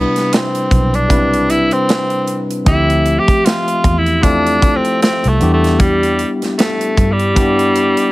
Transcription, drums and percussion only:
0.16 snare, closed hi-hat
0.33 snare, closed hi-hat
0.55 closed hi-hat
0.71 kick, closed hi-hat
0.94 closed hi-hat
1.10 kick, closed hi-hat
1.34 closed hi-hat
1.50 closed hi-hat
1.71 closed hi-hat
1.89 snare, closed hi-hat
2.10 closed hi-hat
2.27 closed hi-hat
2.51 closed hi-hat
2.66 kick, closed hi-hat
2.90 closed hi-hat
3.06 closed hi-hat
3.28 kick, closed hi-hat
3.46 snare, closed hi-hat
3.68 closed hi-hat
3.84 kick, closed hi-hat
4.06 closed hi-hat
4.23 kick, closed hi-hat
4.47 closed hi-hat
4.62 kick, closed hi-hat
4.85 closed hi-hat
5.02 snare, closed hi-hat
5.24 closed hi-hat
5.41 closed hi-hat
5.64 snare, closed hi-hat
5.80 kick, closed hi-hat
6.03 closed hi-hat
6.19 closed hi-hat
6.42 snare, closed hi-hat
6.59 snare, closed hi-hat
6.81 closed hi-hat
6.97 kick, closed hi-hat
7.19 closed hi-hat
7.36 kick, closed hi-hat
7.59 closed hi-hat
7.76 closed hi-hat
7.97 closed hi-hat

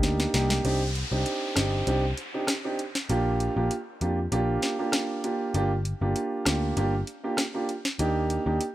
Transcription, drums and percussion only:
0.03 snare, closed hi-hat
0.20 snare
0.34 snare, closed hi-hat
0.50 snare
0.65 closed hi-hat
0.95 closed hi-hat
1.26 closed hi-hat
1.56 cross-stick, snare, closed hi-hat
1.87 closed hi-hat
2.17 closed hi-hat
2.47 cross-stick, snare, closed hi-hat
2.79 closed hi-hat
2.95 snare
3.10 closed hi-hat
3.40 closed hi-hat
3.71 closed hi-hat
4.01 closed hi-hat
4.32 closed hi-hat
4.62 snare, closed hi-hat
4.92 cross-stick, snare, closed hi-hat
5.24 closed hi-hat
5.54 closed hi-hat
5.85 closed hi-hat
6.16 closed hi-hat
6.46 cross-stick, snare, closed hi-hat
6.77 closed hi-hat
7.07 closed hi-hat
7.37 cross-stick, snare, closed hi-hat
7.69 closed hi-hat
7.85 snare
7.99 closed hi-hat
8.30 closed hi-hat
8.61 closed hi-hat

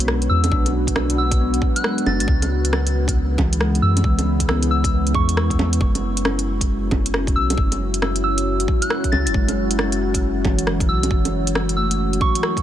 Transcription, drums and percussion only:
0.00 closed hi-hat
0.08 cross-stick
0.22 closed hi-hat
0.44 closed hi-hat, low bongo
0.52 kick
0.66 closed hi-hat, low bongo
0.87 kick, closed hi-hat
0.96 cross-stick, low bongo
1.10 closed hi-hat
1.31 kick, closed hi-hat
1.54 closed hi-hat
1.62 kick
1.76 closed hi-hat
1.84 cross-stick
1.98 closed hi-hat
2.06 low bongo
2.20 closed hi-hat
2.28 kick
2.42 closed hi-hat, low bongo
2.65 closed hi-hat
2.73 cross-stick, low bongo
2.87 closed hi-hat
3.08 kick, closed hi-hat
3.38 kick, low bongo
3.53 closed hi-hat
3.61 cross-stick
3.75 closed hi-hat
3.97 closed hi-hat, low bongo
4.04 kick
4.19 closed hi-hat, low bongo
4.40 kick, closed hi-hat
4.49 cross-stick, low bongo
4.63 closed hi-hat
4.84 kick, closed hi-hat
5.07 closed hi-hat
5.14 kick
5.29 closed hi-hat
5.37 cross-stick
5.50 kick, closed hi-hat
5.59 low bongo
5.73 closed hi-hat
5.81 kick
5.95 closed hi-hat, low bongo
6.17 closed hi-hat
6.25 cross-stick, low bongo
6.39 closed hi-hat
6.61 kick, closed hi-hat
6.91 kick, low bongo
7.06 closed hi-hat
7.14 cross-stick
7.27 kick, closed hi-hat
7.50 closed hi-hat, low bongo
7.58 kick
7.72 closed hi-hat, low bongo
7.94 closed hi-hat
8.02 cross-stick, low bongo
8.16 closed hi-hat
8.38 closed hi-hat
8.60 closed hi-hat
8.68 kick
8.82 closed hi-hat
8.90 cross-stick
9.04 kick, closed hi-hat
9.13 low bongo
9.27 closed hi-hat
9.34 kick
9.49 closed hi-hat, low bongo
9.71 closed hi-hat
9.79 cross-stick, low bongo
9.92 closed hi-hat
10.14 kick, closed hi-hat
10.45 kick, low bongo
10.59 closed hi-hat
10.67 cross-stick
10.80 kick, closed hi-hat
11.03 closed hi-hat, low bongo
11.11 kick
11.25 closed hi-hat, low bongo
11.47 closed hi-hat
11.55 cross-stick, low bongo
11.69 closed hi-hat
11.91 closed hi-hat
12.13 closed hi-hat
12.21 kick
12.35 closed hi-hat
12.43 cross-stick
12.57 kick, closed hi-hat

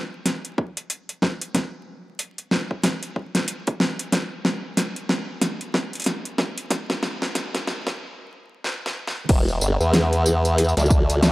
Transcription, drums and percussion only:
0.26 snare, closed hi-hat
0.45 closed hi-hat
0.58 kick
0.77 closed hi-hat
0.90 closed hi-hat
1.09 closed hi-hat
1.22 kick, snare
1.41 closed hi-hat
1.55 kick, snare, closed hi-hat
2.19 closed hi-hat
2.38 closed hi-hat
2.51 snare
2.71 kick
2.83 kick, snare, closed hi-hat
3.03 closed hi-hat
3.16 kick
3.35 snare, closed hi-hat
3.48 closed hi-hat
3.67 kick, closed hi-hat
3.80 snare
3.99 closed hi-hat
4.12 kick, snare, closed hi-hat
4.45 snare
4.77 snare, closed hi-hat
4.96 closed hi-hat
5.09 snare
5.42 snare, closed hi-hat
5.61 closed hi-hat
5.74 kick, snare
5.93 closed hi-hat
5.95 closed hi-hat
6.00 closed hi-hat
6.02 closed hi-hat
6.04 snare, closed hi-hat
6.06 closed hi-hat
6.25 closed hi-hat
6.38 kick, snare
6.58 closed hi-hat
6.71 kick, snare, closed hi-hat
6.90 snare
7.03 snare
7.22 snare
7.35 snare, closed hi-hat
7.55 snare, closed hi-hat
7.67 snare
7.87 kick, snare
8.64 snare
8.86 snare
9.08 snare
9.29 kick, closed hi-hat, crash, tambourine
9.48 tambourine
9.61 tambourine
9.80 tambourine
9.93 snare, closed hi-hat, tambourine
10.13 closed hi-hat, tambourine
10.26 tambourine
10.45 closed hi-hat, tambourine
10.58 closed hi-hat, tambourine
10.65 tambourine
10.69 tambourine
10.77 snare, closed hi-hat, tambourine
10.80 tambourine
10.86 tambourine
10.90 kick, tambourine
11.10 closed hi-hat, tambourine
11.23 snare, closed hi-hat, tambourine

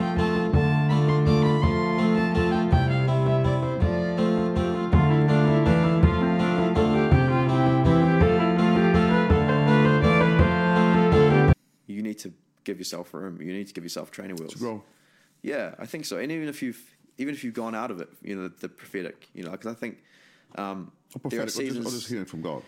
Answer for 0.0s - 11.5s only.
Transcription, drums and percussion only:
0.17 frame drum
0.35 frame drum
0.53 frame drum
1.08 frame drum
1.26 frame drum
1.46 frame drum
1.63 frame drum
2.18 frame drum
2.37 frame drum
2.54 frame drum
2.72 frame drum
3.26 frame drum
3.44 frame drum
3.63 frame drum
3.82 frame drum
4.38 frame drum
4.56 frame drum
4.74 frame drum
4.93 frame drum
5.48 frame drum
5.66 frame drum
5.85 frame drum
6.03 frame drum
6.58 frame drum
6.76 frame drum
6.93 frame drum
7.11 frame drum
7.67 frame drum
7.85 frame drum
8.03 frame drum
8.21 frame drum
8.75 frame drum
8.94 frame drum
9.12 frame drum
9.30 frame drum
9.85 frame drum
10.02 frame drum
10.21 frame drum
10.39 frame drum
10.94 frame drum
11.12 frame drum
11.30 frame drum
11.48 frame drum

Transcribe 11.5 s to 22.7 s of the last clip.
You need to give yourself room. You need to give yourself training wheels to grow. yeah, I think so. And even if you've even if you've gone out of it, you know, the, the prophetic, you know, because I think um, Or there are prophetic, or just, or just hearing from God.